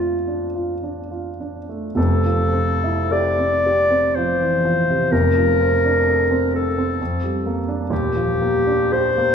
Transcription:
0, 0, Header, 1, 3, 480
1, 0, Start_track
1, 0, Key_signature, -1, "major"
1, 0, Tempo, 1136364
1, 831, Time_signature, 3, 2, 24, 8
1, 1317, Tempo, 1027397
1, 1797, Tempo, 960000
1, 2757, Tempo, 920245
1, 3717, Tempo, 993377
1, 4410, End_track
2, 0, Start_track
2, 0, Title_t, "Clarinet"
2, 0, Program_c, 0, 71
2, 0, Note_on_c, 0, 65, 75
2, 337, Note_off_c, 0, 65, 0
2, 828, Note_on_c, 0, 69, 91
2, 1317, Note_on_c, 0, 74, 97
2, 1324, Note_off_c, 0, 69, 0
2, 1800, Note_on_c, 0, 72, 77
2, 1808, Note_off_c, 0, 74, 0
2, 2282, Note_on_c, 0, 70, 89
2, 2289, Note_off_c, 0, 72, 0
2, 3004, Note_off_c, 0, 70, 0
2, 3011, Note_on_c, 0, 69, 81
2, 3473, Note_off_c, 0, 69, 0
2, 3724, Note_on_c, 0, 67, 88
2, 4210, Note_on_c, 0, 72, 103
2, 4217, Note_off_c, 0, 67, 0
2, 4410, Note_off_c, 0, 72, 0
2, 4410, End_track
3, 0, Start_track
3, 0, Title_t, "Grand piano"
3, 0, Program_c, 1, 0
3, 0, Control_c, 1, 64, 127
3, 0, Note_on_c, 1, 41, 49
3, 0, Note_on_c, 1, 48, 33
3, 0, Note_on_c, 1, 53, 40
3, 0, Note_on_c, 1, 57, 43
3, 0, Note_on_c, 1, 62, 38
3, 0, Note_on_c, 1, 65, 38
3, 65, Note_off_c, 1, 62, 0
3, 117, Note_on_c, 1, 62, 39
3, 187, Note_off_c, 1, 65, 0
3, 234, Note_on_c, 1, 65, 37
3, 306, Note_off_c, 1, 62, 0
3, 352, Note_on_c, 1, 62, 42
3, 423, Note_off_c, 1, 65, 0
3, 469, Note_on_c, 1, 65, 40
3, 544, Note_off_c, 1, 62, 0
3, 593, Note_on_c, 1, 62, 39
3, 665, Note_off_c, 1, 65, 0
3, 715, Note_off_c, 1, 57, 0
3, 715, Note_on_c, 1, 57, 38
3, 785, Note_off_c, 1, 62, 0
3, 811, Note_off_c, 1, 41, 0
3, 825, Note_on_c, 1, 29, 58
3, 831, Note_off_c, 1, 57, 0
3, 832, Note_on_c, 1, 41, 63
3, 840, Control_c, 1, 64, 0
3, 841, Note_off_c, 1, 48, 0
3, 841, Note_off_c, 1, 53, 0
3, 932, Control_c, 1, 64, 127
3, 948, Note_on_c, 1, 53, 45
3, 1068, Note_on_c, 1, 60, 50
3, 1149, Note_off_c, 1, 53, 0
3, 1199, Note_on_c, 1, 64, 51
3, 1268, Note_off_c, 1, 60, 0
3, 1321, Note_on_c, 1, 67, 50
3, 1395, Note_off_c, 1, 64, 0
3, 1443, Note_on_c, 1, 60, 47
3, 1519, Note_off_c, 1, 67, 0
3, 1572, Note_on_c, 1, 67, 51
3, 1635, Note_off_c, 1, 60, 0
3, 1685, Note_on_c, 1, 60, 51
3, 1755, Note_off_c, 1, 67, 0
3, 1809, Note_on_c, 1, 53, 51
3, 1872, Note_off_c, 1, 60, 0
3, 1929, Note_on_c, 1, 52, 42
3, 1998, Note_off_c, 1, 53, 0
3, 2046, Note_off_c, 1, 52, 0
3, 2049, Note_on_c, 1, 53, 50
3, 2175, Note_on_c, 1, 48, 49
3, 2238, Note_off_c, 1, 53, 0
3, 2258, Note_off_c, 1, 29, 0
3, 2262, Note_off_c, 1, 41, 0
3, 2284, Note_on_c, 1, 29, 59
3, 2286, Note_on_c, 1, 41, 60
3, 2288, Note_off_c, 1, 48, 0
3, 2289, Control_c, 1, 64, 0
3, 2369, Control_c, 1, 64, 127
3, 2408, Note_on_c, 1, 53, 46
3, 2529, Note_on_c, 1, 60, 55
3, 2595, Note_off_c, 1, 53, 0
3, 2650, Note_on_c, 1, 62, 55
3, 2715, Note_off_c, 1, 60, 0
3, 2767, Note_on_c, 1, 69, 49
3, 2837, Note_off_c, 1, 62, 0
3, 2884, Note_on_c, 1, 60, 51
3, 2959, Note_off_c, 1, 69, 0
3, 3005, Note_on_c, 1, 69, 50
3, 3078, Note_off_c, 1, 60, 0
3, 3131, Note_on_c, 1, 60, 50
3, 3197, Note_off_c, 1, 69, 0
3, 3225, Note_off_c, 1, 29, 0
3, 3226, Note_off_c, 1, 41, 0
3, 3247, Note_off_c, 1, 60, 0
3, 3251, Note_on_c, 1, 41, 59
3, 3254, Control_c, 1, 64, 0
3, 3336, Control_c, 1, 64, 127
3, 3369, Note_on_c, 1, 55, 43
3, 3486, Note_on_c, 1, 58, 51
3, 3553, Note_off_c, 1, 55, 0
3, 3601, Note_on_c, 1, 62, 53
3, 3672, Note_off_c, 1, 58, 0
3, 3707, Note_off_c, 1, 41, 0
3, 3712, Note_on_c, 1, 27, 60
3, 3715, Note_on_c, 1, 39, 64
3, 3720, Note_off_c, 1, 62, 0
3, 3727, Control_c, 1, 64, 0
3, 3811, Control_c, 1, 64, 127
3, 3838, Note_on_c, 1, 53, 47
3, 3961, Note_on_c, 1, 58, 51
3, 4038, Note_off_c, 1, 53, 0
3, 4086, Note_on_c, 1, 62, 54
3, 4160, Note_off_c, 1, 58, 0
3, 4211, Note_on_c, 1, 67, 49
3, 4277, Note_off_c, 1, 62, 0
3, 4331, Note_on_c, 1, 58, 49
3, 4393, Note_off_c, 1, 67, 0
3, 4410, Note_off_c, 1, 27, 0
3, 4410, Note_off_c, 1, 39, 0
3, 4410, Note_off_c, 1, 58, 0
3, 4410, End_track
0, 0, End_of_file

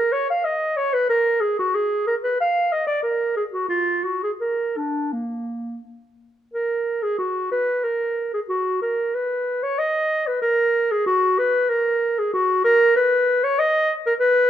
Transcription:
0, 0, Header, 1, 2, 480
1, 0, Start_track
1, 0, Tempo, 649351
1, 347, Time_signature, 3, 2, 24, 8
1, 2743, Tempo, 706714
1, 4663, Tempo, 647948
1, 8023, Tempo, 628272
1, 10636, End_track
2, 0, Start_track
2, 0, Title_t, "Clarinet"
2, 0, Program_c, 0, 71
2, 0, Note_on_c, 0, 70, 85
2, 91, Note_on_c, 0, 73, 81
2, 102, Note_off_c, 0, 70, 0
2, 219, Note_off_c, 0, 73, 0
2, 222, Note_on_c, 0, 77, 73
2, 332, Note_on_c, 0, 75, 71
2, 343, Note_off_c, 0, 77, 0
2, 568, Note_on_c, 0, 73, 77
2, 579, Note_off_c, 0, 75, 0
2, 691, Note_on_c, 0, 71, 79
2, 702, Note_off_c, 0, 73, 0
2, 805, Note_off_c, 0, 71, 0
2, 809, Note_on_c, 0, 70, 80
2, 1042, Note_on_c, 0, 68, 71
2, 1053, Note_off_c, 0, 70, 0
2, 1168, Note_off_c, 0, 68, 0
2, 1177, Note_on_c, 0, 66, 70
2, 1292, Note_on_c, 0, 68, 76
2, 1303, Note_off_c, 0, 66, 0
2, 1526, Note_off_c, 0, 68, 0
2, 1530, Note_on_c, 0, 70, 72
2, 1587, Note_off_c, 0, 70, 0
2, 1652, Note_on_c, 0, 71, 65
2, 1772, Note_off_c, 0, 71, 0
2, 1777, Note_on_c, 0, 77, 80
2, 2012, Note_on_c, 0, 75, 68
2, 2023, Note_off_c, 0, 77, 0
2, 2117, Note_off_c, 0, 75, 0
2, 2121, Note_on_c, 0, 74, 69
2, 2234, Note_off_c, 0, 74, 0
2, 2238, Note_on_c, 0, 70, 67
2, 2482, Note_off_c, 0, 70, 0
2, 2489, Note_on_c, 0, 68, 58
2, 2546, Note_off_c, 0, 68, 0
2, 2610, Note_on_c, 0, 66, 55
2, 2722, Note_off_c, 0, 66, 0
2, 2727, Note_on_c, 0, 65, 65
2, 2970, Note_on_c, 0, 66, 56
2, 2980, Note_off_c, 0, 65, 0
2, 3095, Note_off_c, 0, 66, 0
2, 3099, Note_on_c, 0, 68, 52
2, 3154, Note_off_c, 0, 68, 0
2, 3217, Note_on_c, 0, 70, 58
2, 3465, Note_on_c, 0, 62, 51
2, 3475, Note_off_c, 0, 70, 0
2, 3706, Note_on_c, 0, 58, 47
2, 3716, Note_off_c, 0, 62, 0
2, 4188, Note_off_c, 0, 58, 0
2, 4664, Note_on_c, 0, 70, 68
2, 5026, Note_on_c, 0, 68, 71
2, 5037, Note_off_c, 0, 70, 0
2, 5139, Note_off_c, 0, 68, 0
2, 5144, Note_on_c, 0, 66, 65
2, 5381, Note_off_c, 0, 66, 0
2, 5389, Note_on_c, 0, 71, 74
2, 5627, Note_on_c, 0, 70, 64
2, 5638, Note_off_c, 0, 71, 0
2, 5988, Note_off_c, 0, 70, 0
2, 5995, Note_on_c, 0, 68, 64
2, 6048, Note_off_c, 0, 68, 0
2, 6114, Note_on_c, 0, 66, 75
2, 6349, Note_off_c, 0, 66, 0
2, 6352, Note_on_c, 0, 70, 76
2, 6595, Note_on_c, 0, 71, 70
2, 6606, Note_off_c, 0, 70, 0
2, 6955, Note_on_c, 0, 73, 80
2, 6966, Note_off_c, 0, 71, 0
2, 7070, Note_on_c, 0, 75, 83
2, 7081, Note_off_c, 0, 73, 0
2, 7431, Note_on_c, 0, 71, 68
2, 7442, Note_off_c, 0, 75, 0
2, 7533, Note_off_c, 0, 71, 0
2, 7537, Note_on_c, 0, 70, 84
2, 7907, Note_on_c, 0, 68, 76
2, 7918, Note_off_c, 0, 70, 0
2, 8013, Note_off_c, 0, 68, 0
2, 8018, Note_on_c, 0, 66, 90
2, 8261, Note_on_c, 0, 71, 78
2, 8273, Note_off_c, 0, 66, 0
2, 8498, Note_on_c, 0, 70, 80
2, 8509, Note_off_c, 0, 71, 0
2, 8874, Note_on_c, 0, 68, 70
2, 8886, Note_off_c, 0, 70, 0
2, 8985, Note_off_c, 0, 68, 0
2, 8990, Note_on_c, 0, 66, 84
2, 9218, Note_off_c, 0, 66, 0
2, 9223, Note_on_c, 0, 70, 98
2, 9460, Note_off_c, 0, 70, 0
2, 9466, Note_on_c, 0, 71, 89
2, 9832, Note_on_c, 0, 73, 94
2, 9843, Note_off_c, 0, 71, 0
2, 9945, Note_on_c, 0, 75, 102
2, 9957, Note_off_c, 0, 73, 0
2, 10201, Note_off_c, 0, 75, 0
2, 10308, Note_on_c, 0, 70, 79
2, 10360, Note_off_c, 0, 70, 0
2, 10411, Note_on_c, 0, 71, 97
2, 10636, Note_off_c, 0, 71, 0
2, 10636, End_track
0, 0, End_of_file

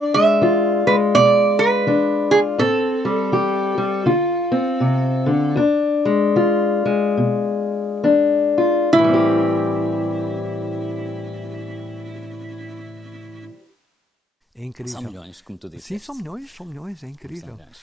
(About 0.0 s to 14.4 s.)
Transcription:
0, 0, Header, 1, 3, 480
1, 0, Start_track
1, 0, Key_signature, 0, "minor"
1, 0, Tempo, 726392
1, 1714, Time_signature, 4, 2, 24, 8
1, 2680, Tempo, 758534
1, 3640, Tempo, 805369
1, 4600, Tempo, 873362
1, 5560, Tempo, 914634
1, 8431, End_track
2, 0, Start_track
2, 0, Title_t, "Resonator guitar played with a steel bar"
2, 0, Program_c, 0, 25
2, 0, Note_on_c, 0, 74, 93
2, 92, Note_off_c, 0, 74, 0
2, 95, Note_on_c, 0, 76, 82
2, 545, Note_off_c, 0, 76, 0
2, 575, Note_on_c, 0, 71, 80
2, 625, Note_off_c, 0, 71, 0
2, 759, Note_on_c, 0, 74, 105
2, 1051, Note_on_c, 0, 71, 93
2, 1059, Note_off_c, 0, 74, 0
2, 1502, Note_off_c, 0, 71, 0
2, 1528, Note_on_c, 0, 68, 74
2, 1578, Note_off_c, 0, 68, 0
2, 1714, Note_on_c, 0, 69, 89
2, 3617, Note_off_c, 0, 69, 0
2, 5559, Note_on_c, 0, 64, 82
2, 7925, Note_off_c, 0, 64, 0
2, 8431, End_track
3, 0, Start_track
3, 0, Title_t, "Steel-string acoustic guitar"
3, 0, Program_c, 1, 25
3, 0, Note_on_c, 1, 40, 75
3, 0, Note_on_c, 1, 62, 66
3, 102, Note_on_c, 1, 56, 57
3, 241, Note_off_c, 1, 40, 0
3, 274, Note_on_c, 1, 52, 66
3, 281, Note_on_c, 1, 65, 66
3, 567, Note_off_c, 1, 56, 0
3, 575, Note_on_c, 1, 56, 59
3, 718, Note_off_c, 1, 52, 0
3, 758, Note_on_c, 1, 47, 61
3, 1199, Note_off_c, 1, 47, 0
3, 1230, Note_off_c, 1, 62, 0
3, 1234, Note_on_c, 1, 52, 61
3, 1239, Note_on_c, 1, 62, 59
3, 1525, Note_off_c, 1, 65, 0
3, 1533, Note_on_c, 1, 65, 63
3, 1677, Note_off_c, 1, 52, 0
3, 1693, Note_off_c, 1, 62, 0
3, 1694, Note_off_c, 1, 56, 0
3, 1694, Note_off_c, 1, 65, 0
3, 1708, Note_on_c, 1, 45, 76
3, 1716, Note_on_c, 1, 60, 61
3, 2015, Note_on_c, 1, 55, 64
3, 2154, Note_off_c, 1, 45, 0
3, 2195, Note_on_c, 1, 52, 62
3, 2200, Note_on_c, 1, 67, 67
3, 2488, Note_off_c, 1, 55, 0
3, 2496, Note_on_c, 1, 55, 59
3, 2643, Note_off_c, 1, 52, 0
3, 2659, Note_off_c, 1, 60, 0
3, 2661, Note_off_c, 1, 67, 0
3, 2681, Note_on_c, 1, 50, 77
3, 2684, Note_off_c, 1, 55, 0
3, 2686, Note_on_c, 1, 65, 69
3, 2971, Note_on_c, 1, 60, 60
3, 3118, Note_off_c, 1, 50, 0
3, 3153, Note_on_c, 1, 48, 59
3, 3443, Note_on_c, 1, 50, 65
3, 3450, Note_off_c, 1, 48, 0
3, 3620, Note_off_c, 1, 60, 0
3, 3621, Note_off_c, 1, 65, 0
3, 3629, Note_on_c, 1, 40, 78
3, 3638, Note_off_c, 1, 50, 0
3, 3638, Note_on_c, 1, 62, 63
3, 3927, Note_on_c, 1, 56, 61
3, 4070, Note_off_c, 1, 40, 0
3, 4107, Note_on_c, 1, 52, 59
3, 4112, Note_on_c, 1, 65, 61
3, 4397, Note_off_c, 1, 56, 0
3, 4404, Note_on_c, 1, 56, 55
3, 4560, Note_off_c, 1, 52, 0
3, 4594, Note_on_c, 1, 47, 62
3, 5030, Note_off_c, 1, 47, 0
3, 5064, Note_off_c, 1, 62, 0
3, 5068, Note_on_c, 1, 52, 59
3, 5070, Note_on_c, 1, 62, 61
3, 5359, Note_off_c, 1, 65, 0
3, 5366, Note_on_c, 1, 65, 65
3, 5521, Note_off_c, 1, 52, 0
3, 5535, Note_off_c, 1, 56, 0
3, 5537, Note_off_c, 1, 65, 0
3, 5538, Note_off_c, 1, 62, 0
3, 5562, Note_on_c, 1, 45, 67
3, 5589, Note_on_c, 1, 52, 65
3, 5618, Note_on_c, 1, 55, 61
3, 5643, Note_on_c, 1, 60, 63
3, 5668, Note_on_c, 1, 67, 62
3, 7949, Note_off_c, 1, 45, 0
3, 7977, Note_off_c, 1, 52, 0
3, 8006, Note_off_c, 1, 55, 0
3, 8031, Note_off_c, 1, 60, 0
3, 8055, Note_off_c, 1, 67, 0
3, 8431, End_track
0, 0, End_of_file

